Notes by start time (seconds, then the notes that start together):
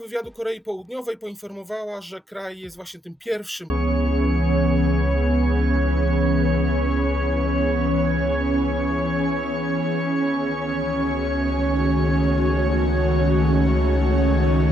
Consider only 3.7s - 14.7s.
Already playing: C#2 E3 B3 C#4 G#4 C#5
9.87 C#2 D#3
10.37 F#4
10.47 A3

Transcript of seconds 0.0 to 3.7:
Wywiadu Korei Południowej poinformowała, że kraj jest właśnie tym pierwszym